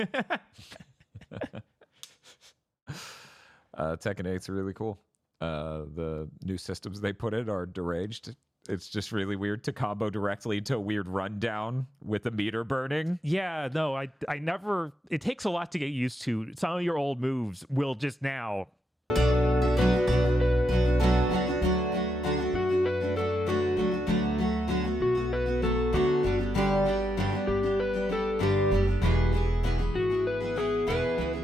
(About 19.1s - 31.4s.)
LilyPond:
<<
  \new Staff \with { instrumentName = "Mandolin" } { \time 4/4 \key d \major \tempo 4 = 97 d''16 r8 e''16 d''8 d''16 r8. b'8 a'8. r16 | r1 | r1 | r1 |
r1 | }
  \new Staff \with { instrumentName = "Electric slide guitar" } { \time 4/4 \key d \major a'4 b'4 b'4 r4 | r4. fis'8 b'8 a'8 fis'8. r16 | r4. fis'8 b'8 a'8 fis'8. r16 | r4. g'8 b'8 a'8 g'8. r16 |
r4. fis'8 b'8 gis'8 b'8. r16 | }
  \new Staff \with { instrumentName = "Steel-string acoustic guitar" } { \time 4/4 \key d \major <b, fis b d' fis'>8. <b d' fis'>16 <b, fis b d' fis'>16 <b d' fis'>16 <fis b d' fis'>16 <b d' fis'>8. <fis b d' fis'>16 <b d' fis'>16 <b, fis b d' fis'>8 <fis b d' fis'>16 <b d' fis'>16 | <d fis a d' fis'>8 <fis a d' fis'>8 <d fis a d' fis'>16 <a d' fis'>8 <a d' fis'>8 <a d' fis'>16 <fis a d' fis'>8 <d fis a d' fis'>8 <fis a d' fis'>16 <a d' fis'>16 | <d fis a b fis'>8 <fis a b fis'>8 <d fis a b fis'>16 <a b fis'>8 <a b fis'>8 <a b fis'>16 <fis a b fis'>8 <d fis a b fis'>8 <g b d' g'>16 <g b d' g'>16 | <g, d g b d' g'>8 <g b d' g'>8 <g, d g b d' g'>16 <g b d' g'>8 <g b d' g'>8 <g b d' g'>16 <g b d' g'>8 <g, d g b d' g'>8 <g b d' g'>16 <g b d' g'>16 |
<e, b, e b e' gis'>8 <e b e' gis'>8 <e, b, e b e' gis'>16 <e b e' gis'>8 <e b e' gis'>8 <e b e' gis'>16 <e b e' gis'>8 <e, b, e b e' gis'>8 <e b e' gis'>16 <e b e' gis'>16 | }
  \new Staff \with { instrumentName = "Upright bass" } { \clef bass \time 4/4 \key d \major b,,4~ b,,16 r16 b,,4 b,,4 cis,8 | d,4. fis,2 cis,8 | d,4. b,,4. d,8 g,,8~ | g,,4. g,,2 fis,,8 |
e,,4. gis,,4. e,,16 r16 cis,8 | }
>>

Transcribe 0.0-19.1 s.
uh, Tekken 8's really cool. Uh, the new systems they put in are deranged. It's just really weird to combo directly into a weird rundown with the meter burning. Yeah, no, I I never. It takes a lot to get used to. Some of your old moves will just now